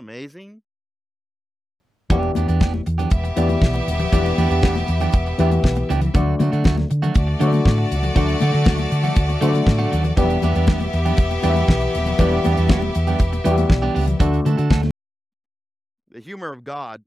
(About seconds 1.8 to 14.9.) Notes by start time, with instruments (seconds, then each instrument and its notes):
2.10 fingered electric bass E1, clav E3 B3 G4 D5, clean electric guitar E3 B3 D4 G4, kick, closed hi-hat, muted conga, low conga
2.23 muted conga
2.35 fingered electric bass E2, clean electric guitar E3 B3 D4 G4, closed hi-hat, high conga
2.48 fingered electric bass E2, clean electric guitar E3 B3 D4 G4, closed hi-hat
2.60 fingered electric bass E1, clean electric guitar E3 B3 D4 G4, kick, snare, high conga
2.74 muted clean electric guitar stroke, muted conga, high conga
2.86 fingered electric bass E2, muted clean electric guitar stroke, closed hi-hat
2.98 clean electric guitar E3 B3 D4 G4, closed hi-hat, low conga
3.10 fingered electric bass E1, violin section B3 G4 E5, muted clean electric guitar stroke, kick, closed hi-hat
3.24 muted clean electric guitar stroke, closed hi-hat, muted conga
3.36 fingered electric bass E2, clav E3 B3 G4 D5, clean electric guitar E3 B3 D4 G4, closed hi-hat, high conga
3.49 muted clean electric guitar stroke, closed hi-hat, high conga
3.61 fingered electric bass B1, muted clean electric guitar stroke, kick, snare, muted conga
3.73 muted clean electric guitar stroke, closed hi-hat, muted conga
3.88 fingered electric bass D#1, closed hi-hat
4.00 muted clean electric guitar stroke, closed hi-hat, low conga
4.12 fingered electric bass E1, clav E3 B3 G4 D5, clean electric guitar E3 B3 D4 G4, kick, closed hi-hat, muted conga, low conga
4.26 closed hi-hat, muted conga
4.38 fingered electric bass E2, clean electric guitar E3 B3 D4 G4, closed hi-hat, high conga
4.51 fingered electric bass E2, clean electric guitar E3 B3 D4 G4, closed hi-hat
4.62 fingered electric bass E1, clean electric guitar E3 B3 D4 G4, kick, snare, high conga
4.76 muted clean electric guitar stroke, snare, muted conga, high conga
4.88 fingered electric bass E2, muted clean electric guitar stroke, closed hi-hat
5.00 clean electric guitar E3 B3 D4 G4, closed hi-hat, low conga
5.12 fingered electric bass E1, muted clean electric guitar stroke, kick, closed hi-hat
5.26 muted clean electric guitar stroke, closed hi-hat
5.38 fingered electric bass E2, clav E3 B3 G4 E5, clean electric guitar E3 B3 D4 G4, closed hi-hat, high conga
5.51 muted clean electric guitar stroke, closed hi-hat, high conga
5.64 fingered electric bass B1, muted clean electric guitar stroke, kick, snare, muted conga
5.75 muted clean electric guitar stroke, closed hi-hat, muted conga
5.89 fingered electric bass C#2, clean electric guitar E3 B3 D4 G4, closed hi-hat
6.01 muted clean electric guitar stroke, closed hi-hat, low conga
6.14 fingered electric bass D2, clav D3 A3 F#4 D5, clean electric guitar F#3 A3 D4 F#4, kick, closed hi-hat, muted conga, low conga
6.39 fingered electric bass D3, clean electric guitar F#3 A3 D4 F#4, closed hi-hat, high conga
6.52 fingered electric bass D3, clean electric guitar F#3 A3 D4 F#4, closed hi-hat
6.64 fingered electric bass D2, clean electric guitar F#3 A3 D4 F#4, kick, snare, high conga
6.77 muted clean electric guitar stroke, snare, muted conga, high conga
6.90 fingered electric bass D3, muted clean electric guitar stroke, closed hi-hat
7.02 clean electric guitar F#3 A3 D4 F#4, closed hi-hat, low conga
7.14 fingered electric bass D2, violin section A3 F#4 D5, kick, closed hi-hat, muted conga
7.27 muted clean electric guitar stroke
7.39 clav D3 A3 F#4 C#5, fingered electric bass D3, clean electric guitar F#3 A3 D4 F#4, closed hi-hat, high conga
7.47 clav D5
7.52 muted clean electric guitar stroke, closed hi-hat, high conga
7.65 fingered electric bass A2, muted clean electric guitar stroke, kick, snare
7.78 muted clean electric guitar stroke
7.91 fingered electric bass C#2, closed hi-hat
8.03 muted clean electric guitar stroke, closed hi-hat, low conga
8.15 fingered electric bass D2, clav D3 A3 F#4 D5, clean electric guitar F#3 A3 D4 F#4, kick, closed hi-hat, muted conga, low conga
8.28 closed hi-hat, muted conga
8.41 fingered electric bass D3, clean electric guitar F#3 A3 D4 F#4, closed hi-hat, high conga
8.54 fingered electric bass D3, clean electric guitar F#3 A3 D4 F#4, closed hi-hat
8.66 fingered electric bass D2, clean electric guitar F#3 A3 D4 F#4, kick, snare, muted conga, high conga
8.78 muted clean electric guitar stroke, snare, closed hi-hat, muted conga, high conga
8.91 fingered electric bass D3, muted clean electric guitar stroke, closed hi-hat
9.04 clean electric guitar F#3 A3 D4 F#4, closed hi-hat, low conga
9.15 fingered electric bass D2, muted clean electric guitar stroke, kick, closed hi-hat, muted conga
9.29 muted clean electric guitar stroke, closed hi-hat, muted conga
9.41 clav D3 A3 F#4 C5, fingered electric bass D3, clean electric guitar F#3 A3 D4 F#4, closed hi-hat, high conga
9.49 clav D5
9.53 muted clean electric guitar stroke, closed hi-hat, high conga
9.65 fingered electric bass A2, muted clean electric guitar stroke, kick, snare, muted conga
9.78 clean electric guitar F#3 A3 D4 F#4, muted conga
9.91 fingered electric bass D#2, clean electric guitar F#3 A3 D4 F#4, closed hi-hat
10.04 muted clean electric guitar stroke, closed hi-hat, low conga
10.17 fingered electric bass E1, clav E3 B3 G4 D5, clean electric guitar G3 B3 D4 G4, violin section B3 G4 E5, kick, closed hi-hat, muted conga, low conga
10.30 closed hi-hat, muted conga
10.42 fingered electric bass E2, clean electric guitar G3 B3 D4 G4, closed hi-hat, high conga
10.55 fingered electric bass E2, clean electric guitar G3 B3 D4 G4, closed hi-hat
10.67 clean electric guitar G3 B3 D4 G4, kick, snare, muted conga, high conga
10.80 muted clean electric guitar stroke, snare, closed hi-hat, high conga
10.93 fingered electric bass E2, muted clean electric guitar stroke, closed hi-hat
11.05 clean electric guitar G3 B3 D4 G4, closed hi-hat, low conga
11.17 fingered electric bass E1, muted clean electric guitar stroke, kick, closed hi-hat, muted conga
11.31 muted clean electric guitar stroke, closed hi-hat, muted conga
11.43 fingered electric bass E2, clav E3 B3 G4 D5, clean electric guitar G3 B3 D4 G4, closed hi-hat, high conga
11.50 clav E5
11.55 muted clean electric guitar stroke, closed hi-hat, high conga
11.68 fingered electric bass B1, muted clean electric guitar stroke, kick, snare, muted conga
11.80 muted clean electric guitar stroke, closed hi-hat
11.95 fingered electric bass D#1, closed hi-hat
12.06 muted clean electric guitar stroke, closed hi-hat, low conga
12.18 fingered electric bass E1, clav E3 B3 G4 D5, clean electric guitar G3 B3 D4 G4, kick, closed hi-hat, muted conga, low conga
12.32 muted conga
12.44 fingered electric bass E2, clean electric guitar G3 B3 D4 G4, closed hi-hat, high conga
12.57 fingered electric bass E2, clean electric guitar G3 B3 D4 G4, closed hi-hat
12.69 fingered electric bass E1, clean electric guitar G3 B3 D4 G4, kick, snare, muted conga, high conga
12.82 muted clean electric guitar stroke, muted conga, high conga
12.95 fingered electric bass E2, muted clean electric guitar stroke, closed hi-hat
13.07 clean electric guitar G3 B3 D4 G4, closed hi-hat, low conga
13.19 fingered electric bass E1, muted clean electric guitar stroke, kick, closed hi-hat, muted conga
13.33 muted clean electric guitar stroke, closed hi-hat, muted conga
13.44 fingered electric bass E2, clav E3 B3 F#4 D5 E5, clean electric guitar G3 B3 D4 G4, closed hi-hat, high conga
13.52 clav G4
13.57 muted clean electric guitar stroke, closed hi-hat, high conga
13.70 fingered electric bass B1, clav D5, muted clean electric guitar stroke, kick, snare
13.82 clean electric guitar G3 B3 D4 G4
13.94 fingered electric bass C#2, clean electric guitar G3 B3 D4 G4, open hi-hat
14.07 muted clean electric guitar stroke, closed hi-hat, low conga
14.20 fingered electric bass D2, clav D3 A3 F#4 D5, clean electric guitar A3 D4 F#4 A4, kick, closed hi-hat, muted conga, low conga
14.33 closed hi-hat
14.45 fingered electric bass D3, clean electric guitar A3 D4 F#4 A4, closed hi-hat, high conga
14.57 fingered electric bass D3, clean electric guitar A3 D4 F#4 A4, closed hi-hat
14.70 fingered electric bass D2, clean electric guitar A3 D4 F#4 A4, kick, snare, high conga
14.83 muted clean electric guitar stroke, snare, muted conga, high conga